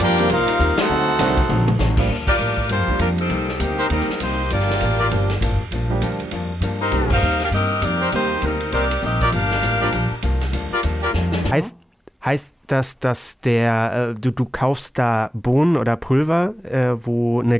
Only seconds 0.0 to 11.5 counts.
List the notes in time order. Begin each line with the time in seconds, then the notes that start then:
Already playing: F3 G3 A#3 D4 G4
0.00 F2 G2 F3 A#3 D4 F4 G4 A#4 D5 G5
0.18 D#3 G3 A#3 C4 G4, ride
0.29 C2 C3 G3 A#3 D#4 F4 A#4 C5 F5, ride
0.48 muted upright bass stroke, ride
0.59 D#2 C3 G3 A#3 D#4, hi-hat pedal
0.78 A3 C4 D#4 F#4 A4 C5 F#5, snare, ride
0.89 D2 D3 F#3 C4 D#4
1.19 C2 D3 D#3 F#3 A3 C4 D4 D#4 F#4, snare, hi-hat pedal, ride
1.37 kick, ride
1.49 A#1 D3 F#3 C4 D#4, mid tom
1.68 mid tom
1.78 A1 D3 F#3 C4 D#4, snare, hi-hat pedal
1.97 F3 G3 A#3 D4 F4, kick, crash
2.09 D2 G2 F3 A#3 D4
2.27 F4 G4 A#4 D5, kick, crash
2.39 G2 A2 F3 A#3 D4, hi-hat pedal
2.57 kick
2.69 G2 F3 A#3 D4 F4 G4 C5, ride
2.79 F2
2.87 D2 F3 G3 A#3 D4 G4, kick
2.99 F2 G2 F3 G3 A#3 D4 F4 A#4, hi-hat pedal, ride
3.18 G3 C4 D#4 A4, ride
3.29 C2 C3 G3 A#3 D#4, ride
3.48 snare
3.60 D2 C3 G3 A#3 C4 D#4 G4, hi-hat pedal, ride
3.78 D#4 G4 A#4 C5
3.90 D#2 C3 D#3 G3 A#3 C4 D#4 G4 A#4, ride
4.00 snare
4.09 muted upright bass stroke, snare
4.20 C2 C3 G3 A#3 D#4 G4 C5, hi-hat pedal, ride
4.50 G1 G2 F3 A#3 D4 F4 G4 D5, ride
4.60 snare
4.70 snare
4.81 A1 G2 F3 A#3 D4, hi-hat pedal, ride
4.99 F4 G4 A#4 D5
5.11 G1 G2 F3 G3 A#3 D4 G4, ride
5.30 snare, ride
5.41 A1 G2 F3 A#3 D4, hi-hat pedal, ride
5.51 G1
5.61 F1
5.71 A#1 G2 F3 A#3, ride
5.75 D4
5.90 F3 G3 A#3 D4 G4
6.01 D2 G2 F3 A#3 D4, hi-hat pedal, ride
6.20 ride
6.31 F2 G2 F3 A#3 D4, ride
6.61 G2 F3 A#3 D4, hi-hat pedal, ride
6.80 D#4 G4 A#4 C5
6.91 C2 C3 D#3 G3 A#3 C4 D#4 G4, ride
7.01 A#1
7.10 G1 D#4 A#4 C5 F5, kick, crash
7.21 D#2 C3 G3 A#3 D#4, hi-hat pedal
7.40 D4 G4 A#4, snare, ride
7.44 F5
7.51 G2 C3 G3 A#3 C4 G4 A#4 D#5, ride
7.55 D#4
7.81 F2 C3 G3 A#3 C4 D#4 G4 A#4 D5, hi-hat pedal, ride
8.00 D#4 G4 A#4 C5
8.12 D#2 C3 D#3 G3 A#3 C4 D#4 G4 C5, ride
8.42 D2 C3 G3 A#3 C4 D#4 A#4, hi-hat pedal, ride
8.46 G3 D#4
8.60 ride
8.72 C2 C3 G3 A#3 C4 D#4 G4 A#4 C5 D5, ride
8.91 ride
9.02 A#1 C3 G3 A#3 C4 D#4 G4 A#4 D#5, hi-hat pedal
9.21 F4 G4 A#4 D5, kick, ride
9.32 G1 G2 F3 A#3 D4 G4 A#4 F5, ride
9.51 snare
9.63 A1 G2 F3 A#3 D4, hi-hat pedal, ride
9.80 F3 G3 A#3 D4 F4 G4 A#4 D5
9.92 A#1 G2 F3 A#3 D4, ride
10.11 muted upright bass stroke
10.22 C2 G2 F3 A#3 D4, hi-hat pedal, ride
10.41 snare, ride
10.52 D2 G2 F3 A#3 D4, ride
10.71 F4 G4 A#4 D5, muted upright bass stroke
10.83 D#2 G2 F3 A#3 D4, hi-hat pedal, ride
11.01 F4 G4 A#4 D5
11.12 F2 G2 F3 A#3 D4, snare
11.32 snare
11.43 G2 F3 A#3 D4, snare, hi-hat pedal